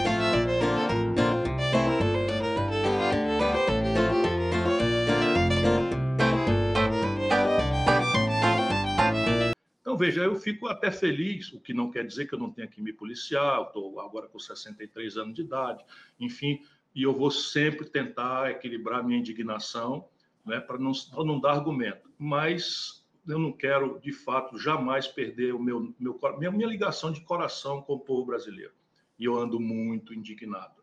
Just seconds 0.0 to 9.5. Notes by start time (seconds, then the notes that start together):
0.05 A1 F3 A3 C4 F4 F5
0.20 E5
0.33 A#1 A#2 D5
0.47 C5
0.60 D3 A#3 C4 F4 A#4
0.74 A4
0.89 A1 F2 A#4
1.17 A#1 D3 A#3 C4 F4
1.31 C4 F4
1.45 C2 C3
1.59 D5
1.72 E3 A3 C4 E4 C5
1.86 C4 E4 A#4
2.00 G1 A#2 A4
2.15 C5
2.28 A2 D5
2.42 A#4
2.56 G1 G2 B4
2.70 A4
2.83 D3 G3 B3 G4
2.98 F4
3.10 D2 D3 G4
3.26 A4
3.39 D3 G3 B3 G4 B4
3.54 B3 G4 C5
3.67 A1 A2 A4
3.83 G4
3.95 F3 A3 C4 F4 A4
4.10 C4 F4 G4
4.24 F2 F3 A4
4.39 A#4
4.52 F3 A3 C4 F4 C5
4.65 C4 F4 C#5
4.79 A#1 A#2 D5
5.07 D3 A#3 C4 F4
5.22 E5
5.35 F1 F2 F5
5.50 D5
5.63 D3 A#3 C4 F4
5.78 C4 F4
5.91 C2 C3
6.19 E3 A3 C4 E4 C5 G5
6.33 C4 E4 G#4
6.47 G1 A#2 A4
6.75 A2 A3 E4 C5 G5
6.90 A#4
7.02 G1 G2 B4
7.18 C5
7.30 D3 G3 B3 G4 D5 G5
7.45 B3 G4 D#5
7.58 C2 D3 D5
7.73 G5
7.86 B1 D3 G3 B3 G4 D5 G5 B5
8.00 B3 G4 D6
8.14 A1 A2 C6
8.29 A5
8.42 F3 A3 C4 F4 C5 F5 A5
8.57 C4 F4 G5
8.70 G1 G2 A5
8.86 G5
8.98 A1 A2 C4 F4 C5 F5 A5
9.14 E5
9.26 A#1 A#2 D5
9.41 E5